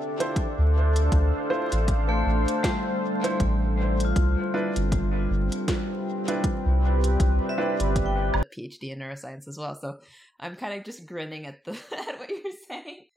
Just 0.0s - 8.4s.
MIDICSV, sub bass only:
0, 0, Header, 1, 2, 480
1, 0, Start_track
1, 0, Tempo, 759494
1, 710, Time_signature, 4, 2, 24, 8
1, 5327, End_track
2, 0, Start_track
2, 0, Title_t, "Sub bass"
2, 0, Program_c, 0, 38
2, 369, Note_on_c, 0, 38, 87
2, 690, Note_off_c, 0, 38, 0
2, 709, Note_on_c, 0, 38, 100
2, 832, Note_off_c, 0, 38, 0
2, 1089, Note_on_c, 0, 33, 84
2, 1410, Note_off_c, 0, 33, 0
2, 1428, Note_on_c, 0, 33, 93
2, 1552, Note_off_c, 0, 33, 0
2, 2149, Note_on_c, 0, 33, 93
2, 2610, Note_off_c, 0, 33, 0
2, 2629, Note_on_c, 0, 36, 100
2, 2752, Note_off_c, 0, 36, 0
2, 3009, Note_on_c, 0, 31, 83
2, 3330, Note_off_c, 0, 31, 0
2, 3350, Note_on_c, 0, 31, 96
2, 3472, Note_off_c, 0, 31, 0
2, 4208, Note_on_c, 0, 36, 91
2, 4530, Note_off_c, 0, 36, 0
2, 4549, Note_on_c, 0, 36, 101
2, 4672, Note_off_c, 0, 36, 0
2, 4928, Note_on_c, 0, 31, 84
2, 5250, Note_off_c, 0, 31, 0
2, 5269, Note_on_c, 0, 31, 90
2, 5327, Note_off_c, 0, 31, 0
2, 5327, End_track
0, 0, End_of_file